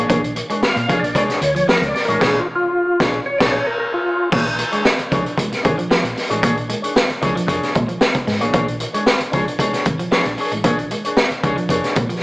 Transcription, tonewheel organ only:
0.65 1.00 F5 loud
0.99 1.17 D5 loud
1.18 1.29 D5 loud
1.43 1.67 C#5 medium
1.70 1.87 A#4 loud
1.88 2.05 D5 loud
2.05 2.21 A#4 medium
2.21 2.39 G#4 medium
2.39 2.47 F4 medium
2.55 3.05 F4 loud
3.26 3.39 C#5 loud
3.38 3.52 D5 medium
3.51 3.66 C#5 medium
3.67 3.78 A#4 medium
3.79 3.92 A#4 medium
3.94 4.30 F4 medium

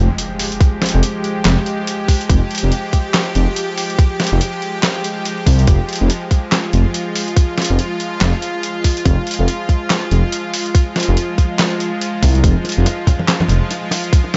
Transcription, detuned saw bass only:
0.94 1.02 F1 medium
1.45 1.57 F1 medium
2.30 2.41 F1 loud
2.63 2.71 F1 loud
3.35 3.47 F1 medium
4.32 4.40 F1 medium
5.46 5.66 C2 medium
5.68 5.79 F1 loud
6.01 6.09 F1 loud
6.73 6.85 F1 medium
7.70 7.78 F1 medium
8.21 8.33 F1 medium
9.06 9.17 F1 loud
9.39 9.47 F1 medium
10.11 10.23 F1 medium
11.08 11.16 F1 medium
12.23 12.42 C2 loud
12.44 12.55 F1 loud
12.77 12.85 F1 medium
13.50 13.61 F1 medium

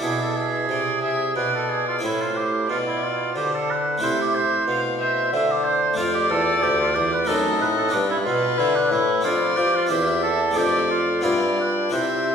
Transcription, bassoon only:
0.03 0.68 B2 soft
0.69 1.34 C3 soft
1.36 2.01 B2 soft
2.03 2.68 A2 medium
2.70 3.35 B2 medium
3.35 4.00 D3 medium
4.02 4.44 C3 soft
4.67 5.29 B2 medium
5.33 5.97 D3 medium
5.97 6.28 F2 medium
6.31 6.63 E2 medium
6.63 6.95 D2 medium
6.95 7.27 E2 medium
7.28 7.63 F#2 medium
7.61 7.93 A2 medium
7.94 8.28 G2 medium
8.26 8.58 B2 medium
8.59 8.93 D3 medium
8.91 9.24 A2 medium
9.25 9.57 F2 medium
9.58 9.90 F3 medium
9.91 10.59 E2 medium
10.57 11.25 F2 medium
11.24 11.92 G2 medium
11.93 12.34 C3 medium

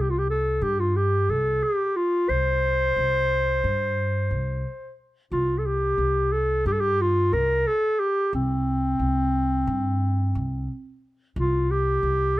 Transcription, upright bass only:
0.00 0.58 C2 medium
0.62 1.25 G2 medium
1.29 1.60 C2 medium
2.29 2.92 C2 medium
2.96 3.60 C2 medium
3.64 4.27 G2 medium
4.31 4.62 C2 medium
5.32 5.94 C2 medium
5.98 6.61 C2 medium
6.66 7.28 G2 medium
7.33 7.64 C2 medium
8.33 8.96 C2 medium
8.99 9.63 C2 medium
9.67 10.30 G2 medium
10.35 10.66 C2 medium
11.36 11.99 C2 medium
12.03 12.39 C2 medium

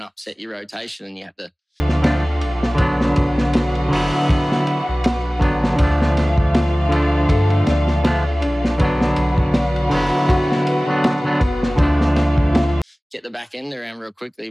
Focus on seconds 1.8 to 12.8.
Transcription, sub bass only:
1.80 2.44 D2 medium
2.42 3.14 B1 medium
3.18 3.89 B1 medium
3.92 4.10 F#1 medium
4.88 5.43 B1 medium
5.42 5.75 A1 medium
5.80 7.26 D2 loud
7.29 7.63 G2 loud
7.67 8.44 D2 medium
8.42 9.14 B1 medium
9.17 9.88 B1 medium
9.91 10.10 F#1 medium
11.42 11.75 F#1 medium
11.78 12.82 D2 loud

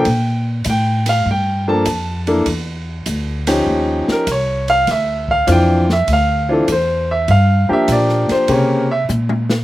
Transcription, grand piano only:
0.00 0.44 G5 loud
0.70 1.08 G5 medium
1.09 1.27 F5 medium
1.31 1.69 G5 medium
1.68 1.85 F3 medium
1.68 1.85 A#3 medium
1.68 1.85 D4 medium
1.68 1.85 A4 medium
1.68 2.24 A5 medium
2.27 2.45 E3 medium
2.27 2.45 A#3 medium
2.27 2.45 D4 medium
2.27 2.45 A4 medium
3.47 4.23 F3 medium
3.47 4.23 C#4 medium
3.47 4.23 D#4 medium
3.47 4.23 G4 medium
4.12 4.29 A#4 medium
4.32 4.70 C#5 medium
4.70 4.88 F5 loud
4.91 5.29 E5 medium
5.31 5.48 F5 loud
5.47 5.85 E3 medium
5.47 5.85 C4 medium
5.47 5.84 D4 medium
5.47 5.85 F4 medium
5.52 5.90 G5 medium
5.93 6.09 E5 loud
6.13 6.51 F5 loud
6.49 6.66 E3 medium
6.49 6.67 C4 medium
6.49 6.66 D4 medium
6.49 6.66 F4 medium
6.49 6.70 A4 medium
6.72 7.10 C5 medium
7.11 7.29 E5 medium
7.31 7.70 F5 loud
7.69 8.45 F3 medium
7.69 8.45 A#3 medium
7.69 8.45 D4 medium
7.69 8.45 G4 medium
7.73 7.90 E5 loud
7.92 8.30 D5 medium
8.32 8.49 C5 medium
8.48 8.86 C#3 medium
8.48 8.86 A#3 medium
8.48 8.86 C4 medium
8.48 8.86 G4 medium
8.48 8.90 C#5 medium
8.91 9.02 E5 medium

